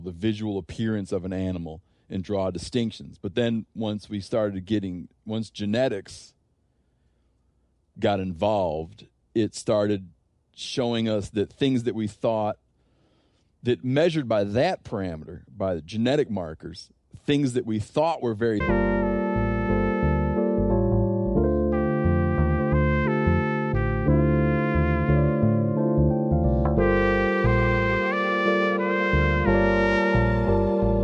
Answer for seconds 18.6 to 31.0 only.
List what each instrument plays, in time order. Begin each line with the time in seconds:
Already playing: tine electric piano G3 F4 A4 A#4 D5, muted trumpet C5
18.68 fingered electric bass G1, tine electric piano G3 A#3 F4 D5 A5, muted trumpet A#4
19.03 muted trumpet A4
19.35 fingered electric bass A1
19.68 fingered electric bass G1, tine electric piano G3 A#3 F4 A4 C5
20.02 fingered electric bass D2
20.36 tine electric piano G3 A#3 F4 A4 D5
20.58 fingered electric bass G1
20.69 fingered electric bass A1, tine electric piano A2 G3 F4 C#5 A5
20.91 fingered electric bass A1
21.04 tine electric piano D5
21.26 fingered electric bass A1
21.35 fingered electric bass D2, tine electric piano D3 A3 F4 A#4
21.44 tine electric piano C5
21.73 muted trumpet G4
22.04 fingered electric bass F2
22.38 fingered electric bass D#2
22.58 tine electric piano D3 A3 F4 C5
22.72 fingered electric bass D2, muted trumpet C5
23.04 tine electric piano D3 A3 F4 G4, muted trumpet A4
23.26 fingered electric bass F2
23.73 fingered electric bass A1, muted trumpet G4
24.06 fingered electric bass D2, tine electric piano D3 A3 E4 C5, muted trumpet F4
24.14 tine electric piano F4
24.74 fingered electric bass D#2
25.08 fingered electric bass D2, tine electric piano D3 A3 F4 C#5
25.16 tine electric piano D5
25.42 fingered electric bass A2
25.76 tine electric piano D3 A3 E4 C5 A5
25.84 tine electric piano F4
25.97 fingered electric bass D2
26.11 tine electric piano G5
26.31 fingered electric bass D#2, tine electric piano F5
26.44 fingered electric bass C2, tine electric piano D5
26.65 fingered electric bass D2
26.76 fingered electric bass G1, tine electric piano G3 F4 A4 A#4 C5, string section A#3 F4 G4, muted trumpet G4
27.44 fingered electric bass A#1, muted trumpet C5
27.78 fingered electric bass A1
28.13 muted trumpet D5
28.45 tine electric piano G3 F4 A4 A#4 D5
28.79 muted trumpet C5
29.13 fingered electric bass D2
29.45 fingered electric bass G1, tine electric piano G3 F4 A#4 C#5 A5, muted trumpet A#4, string section A5
29.55 tine electric piano D5
30.14 fingered electric bass A#1
30.47 fingered electric bass G1, tine electric piano G3 F4 A#4 D5 A5
30.82 fingered electric bass A1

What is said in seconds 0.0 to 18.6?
the visual appearance of an animal and draw distinctions. But then once we started getting once genetics got involved it started showing us that things that we thought that measured by that parameter, by the genetic markers, things that we thought were very